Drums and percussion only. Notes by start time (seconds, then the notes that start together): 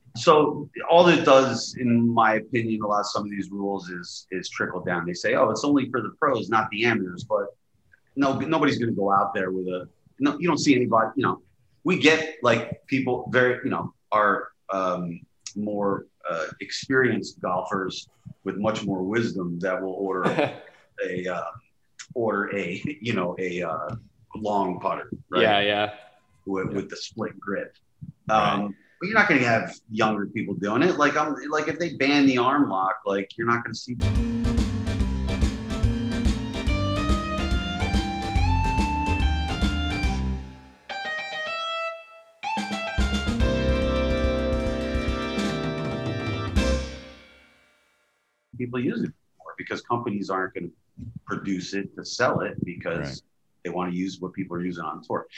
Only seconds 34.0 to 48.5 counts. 34.01 snare, ride
34.15 kick, ride
34.44 snare, ride
34.57 kick, snare, ride
34.87 snare, ride
35.00 kick, ride
35.28 snare, ride
35.41 kick, snare, ride
35.70 snare, ride
35.83 kick, ride
36.11 snare, ride
36.25 kick, snare, ride
36.53 snare, ride
36.66 kick, snare, ride
36.96 snare, ride
37.09 kick, snare, ride
37.38 snare, ride
37.51 kick, ride
37.80 snare, ride
37.93 kick, snare, ride
38.22 snare, ride
38.36 kick, ride
38.64 snare, ride
38.78 kick, snare, ride
39.06 snare, ride
39.20 kick, ride
39.48 snare, ride
39.61 kick, snare, ride
39.90 snare, ride
40.03 kick, snare, crash, ride
42.57 snare
42.71 snare
42.98 kick, snare
43.13 snare
43.27 snare
43.40 kick, crash
43.68 kick, crash
43.75 crash
43.82 kick, crash
43.96 crash
44.10 kick, crash
44.17 crash
44.24 kick, crash
44.38 crash
44.52 kick, crash
44.60 crash
44.66 kick, crash
44.81 crash
44.94 kick, crash
45.01 crash
45.08 kick, crash
45.22 crash
45.37 snare
45.44 snare
45.49 high tom
45.64 high tom
45.78 high tom
45.85 mid tom
45.91 mid tom
46.06 mid tom
46.20 mid tom
46.26 mid tom
46.33 floor tom
46.47 floor tom
46.56 kick, snare, crash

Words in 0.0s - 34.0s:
so all it does, in my opinion, a lot of some of these rules is is trickle down. They say, oh, it's only for the pros, not the amateurs. But no, nobody's going to go out there with a. No, you don't see anybody. You know, we get like people very, you know, are um, more uh, experienced golfers with much more wisdom that will order a uh, order a you know a uh, long putter, right? Yeah, yeah. with, with the split grip. Um, But you're not going to have younger people doing it. Like I'm like if they ban the arm lock, like you're not going to see